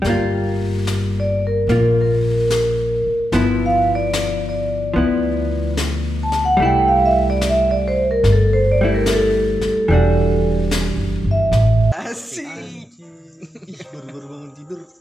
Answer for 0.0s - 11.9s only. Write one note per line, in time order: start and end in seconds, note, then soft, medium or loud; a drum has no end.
0.02 1.64 G1 medium
0.02 3.31 G3 soft
0.02 brush sweep soft
0.02 snare soft
0.07 1.68 A#3 soft
0.07 1.70 F4 medium
0.87 snare soft
0.87 hi-hat pedal medium
1.20 1.43 D5 medium
1.47 1.95 A#4 medium
1.68 3.02 A#1 medium
1.68 3.33 A#3 soft
1.68 brush sweep soft
1.68 snare soft
1.72 3.34 F4 soft
2.02 3.23 A#4 medium
2.50 snare soft
2.50 hi-hat pedal medium
3.06 muted upright bass stroke soft
3.32 4.92 G1 medium
3.32 4.92 F3 soft
3.32 4.95 B3 soft
3.32 4.97 E4 medium
3.32 brush sweep soft
3.32 snare soft
3.66 3.89 F5 medium
3.95 4.42 D5 medium
4.13 snare medium
4.13 hi-hat pedal medium
4.49 5.69 D5 medium
4.94 6.56 D2 medium
4.94 6.57 F3 soft
4.94 6.60 B3 soft
4.94 brush sweep soft
4.98 6.61 E4 soft
5.77 snare soft
5.77 hi-hat pedal medium
6.23 6.41 A5 medium
6.32 snare soft
6.45 6.59 F#5 medium
6.57 8.20 C2 medium
6.57 8.80 G3 medium
6.57 8.82 A3 medium
6.57 brush sweep soft
6.62 8.83 E4 medium
6.62 6.90 G5 loud
6.88 7.16 F5 medium
7.06 7.23 E5 medium
7.30 7.42 D5 medium
7.41 snare medium
7.41 hi-hat pedal soft
7.49 7.73 E5 medium
7.71 7.98 D5 medium
7.88 8.05 C5 medium
8.11 8.24 A#4 medium
8.23 9.59 G1 medium
8.23 brush sweep soft
8.23 snare soft
8.32 8.56 A4 medium
8.53 8.81 C5 medium
8.72 8.89 D5 medium
8.81 9.89 G3 soft
8.81 9.90 A3 soft
8.81 9.91 E4 soft
8.94 9.07 A#4 medium
9.06 snare soft
9.06 hi-hat pedal medium
9.14 10.45 A4 medium
9.61 muted upright bass stroke soft
9.61 snare soft
9.88 10.95 E1 medium
9.88 11.53 E3 medium
9.88 11.54 G3 medium
9.88 brush sweep soft
9.92 11.55 D4 medium
9.92 11.56 F#4 medium
10.71 snare medium
10.71 hi-hat pedal medium
10.96 11.23 F#1 medium
11.24 11.51 G1 medium
11.31 11.92 E5 medium
11.52 11.92 A1 medium
11.52 brush sweep soft
11.52 snare soft